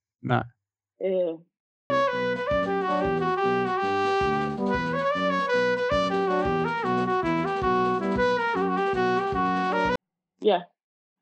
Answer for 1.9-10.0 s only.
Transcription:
1.91 clarinet C#5, trumpet C#5
1.95 snare
2.08 trumpet B4, clarinet B4
2.13 tuba B1, snare
2.34 trumpet B4, clarinet B4, snare
2.47 trumpet D5, clarinet D5, kick
2.51 tuba F#2
2.61 snare
2.66 trumpet G4, clarinet G4
2.80 trumpet F#4, clarinet F#4, snare
2.88 euphonium F#3, french horn D4, snare
2.96 snare
3.01 trumpet G4, clarinet G4, kick
3.05 tuba E2
3.15 snare
3.21 trumpet F#4, clarinet F#4
3.26 snare
3.37 trumpet G4, clarinet G4
3.43 tuba B1, snare
3.65 trumpet F#4, clarinet F#4, snare
3.78 trumpet G4, clarinet G4
3.82 tuba G2, snare
4.04 snare
4.21 tuba D2, kick
4.31 snare
4.40 snare
4.48 snare
4.56 euphonium G3, french horn B3, snare
4.65 snare
4.70 trumpet B4
4.74 tuba E2, clarinet B4, kick
4.85 snare
4.93 trumpet C#5, clarinet C#5, snare
5.01 trumpet B4 C#5, clarinet C#5
5.10 clarinet D5, trumpet D5
5.15 tuba F#2, snare
5.30 trumpet C#5, clarinet C#5
5.38 snare
5.48 trumpet B4, clarinet B4
5.54 tuba B1, snare
5.75 trumpet B4, clarinet B4, snare
5.90 tuba F#2, trumpet D5, clarinet D5, kick
6.02 snare
6.10 trumpet G4, clarinet G4, snare
6.21 snare
6.27 euphonium F#3, french horn D4, clarinet F#4, trumpet F#4, snare
6.38 snare
6.42 tuba E2, trumpet G4, kick
6.46 clarinet G4
6.58 snare
6.65 trumpet A#4, clarinet A#4, snare
6.76 snare
6.84 tuba B1, clarinet F#4, trumpet F#4, snare
6.96 snare
7.07 clarinet F#4, trumpet F#4, snare
7.23 tuba E2, trumpet E4, clarinet E4, kick, snare
7.36 snare
7.43 clarinet G4, trumpet G4, snare
7.55 snare
7.62 tuba B1, clarinet F#4, trumpet F#4, kick
7.74 snare
7.83 snare
7.92 snare
7.99 euphonium G3, french horn B3, clarinet E4, trumpet E4, snare
8.10 snare
8.15 tuba B1, trumpet B4, clarinet B4, kick
8.27 snare
8.37 clarinet A#4, trumpet A#4, snare
8.46 snare
8.54 tuba F#2, clarinet F#4, trumpet F#4, snare
8.60 clarinet G4, trumpet G4
8.66 clarinet F#4, trumpet F#4
8.76 trumpet G4, clarinet G4, snare
8.84 snare
8.92 tuba B1, clarinet F#4, trumpet F#4, kick, snare
9.04 snare
9.15 clarinet G4, snare
9.19 trumpet G4
9.25 snare
9.32 tuba F#2, trumpet F#4, clarinet F#4, kick
9.44 snare
9.55 snare
9.62 snare
9.70 euphonium F#3, french horn D4, trumpet A#4, clarinet A#4, snare
9.78 snare
9.85 tuba B1, clarinet B4, kick
9.90 trumpet B4

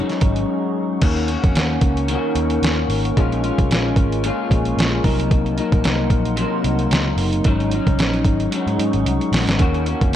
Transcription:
Already playing: clean electric guitar G#2 F#3, ambient pad D#4 G#4 F#5 C#6
0.00 clean electric guitar C#4 D#4
0.09 snare, closed hi-hat
0.21 picked electric bass G#1, kick, closed hi-hat
0.36 closed hi-hat
1.01 picked electric bass D#2, clean electric guitar D#3 A#3 C#4 F#4, ambient pad D#4 A#4 F#5 C#6, kick, closed hi-hat, crash
1.17 closed hi-hat
1.28 clean electric guitar A#3 C#4 F#4, closed hi-hat
1.44 picked electric bass F2, kick, closed hi-hat
1.55 picked electric bass D#2, snare, closed hi-hat
1.81 picked electric bass C#2, kick, closed hi-hat
1.97 closed hi-hat
2.08 clean electric guitar D#3 A#3, closed hi-hat
2.13 clean electric guitar C#4 F#4
2.35 picked electric bass D#2, closed hi-hat
2.50 closed hi-hat
2.62 picked electric bass D#2, snare, closed hi-hat
2.88 picked electric bass G#1, open hi-hat
3.05 closed hi-hat
3.17 picked electric bass A#1, clean electric guitar A#2 G#3 C#4 F4, ambient pad F4 G#5, kick, closed hi-hat
3.32 closed hi-hat
3.43 clean electric guitar G#3 C#4 F4, closed hi-hat
3.58 picked electric bass C2, kick, closed hi-hat
3.70 picked electric bass A#1, snare, closed hi-hat
3.96 picked electric bass G#1, kick, closed hi-hat
4.12 closed hi-hat
4.24 clean electric guitar A#2 G#3 C#4 F4, closed hi-hat
4.51 picked electric bass A#1, kick, closed hi-hat
4.65 closed hi-hat
4.77 picked electric bass A#1, snare, closed hi-hat
5.04 picked electric bass C2, clean electric guitar C3 F#3 A#3 D#4, ambient pad D#4 F#5 C6, kick, open hi-hat
5.20 closed hi-hat
5.31 kick, closed hi-hat
5.46 closed hi-hat
5.58 clean electric guitar F#3 A#3 D#4, closed hi-hat
5.72 picked electric bass A#1, kick, closed hi-hat
5.84 picked electric bass C2, snare, closed hi-hat
6.10 picked electric bass A#1, kick, closed hi-hat
6.25 closed hi-hat
6.37 clean electric guitar C3 F#3, closed hi-hat
6.41 clean electric guitar A#3 D#4
6.64 picked electric bass C2, closed hi-hat
6.79 closed hi-hat
6.91 picked electric bass C#2, snare, closed hi-hat
7.17 picked electric bass F#1, open hi-hat
7.33 closed hi-hat
7.44 picked electric bass G#1, clean electric guitar G#2 F#3 C#4 D#4, ambient pad G#4 F#5 C#6, kick, closed hi-hat
7.60 closed hi-hat
7.71 clean electric guitar C#4 D#4, closed hi-hat
7.76 clean electric guitar F#3
7.87 picked electric bass C2, kick, closed hi-hat
7.99 picked electric bass A#1, snare, closed hi-hat
8.13 closed hi-hat
8.24 picked electric bass G#1, kick, closed hi-hat
8.40 closed hi-hat
8.51 clean electric guitar G#2 F#3, closed hi-hat
8.56 clean electric guitar C#4 D#4
8.67 picked electric bass G#2, closed hi-hat
8.79 picked electric bass G#2, closed hi-hat
8.93 picked electric bass G#1, closed hi-hat
9.05 picked electric bass C2, closed hi-hat
9.21 closed hi-hat
9.32 picked electric bass A#1, snare, open hi-hat
9.47 picked electric bass G#1, snare, closed hi-hat
9.59 picked electric bass D#2, clean electric guitar D#3 A#3 C#4 F#4, ambient pad A#4, kick, closed hi-hat
9.74 closed hi-hat
9.86 clean electric guitar A#3 C#4 F#4, closed hi-hat
10.01 picked electric bass F2, kick, closed hi-hat

